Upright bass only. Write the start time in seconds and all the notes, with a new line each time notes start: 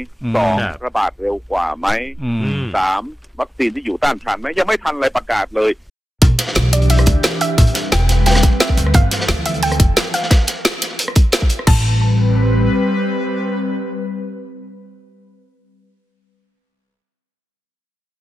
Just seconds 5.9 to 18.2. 6.22 E1
6.56 B1
7.07 D2
7.58 A1
7.92 E1
8.77 D2
8.94 G1
9.28 D2
9.80 F1
11.67 A1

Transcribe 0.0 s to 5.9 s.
อืมสองครับระบาดเร็วกว่าไหมอืมมสามวัคซีนที่อยู่ต้านทานไหมยังไม่ทันอะไรประกาศเลย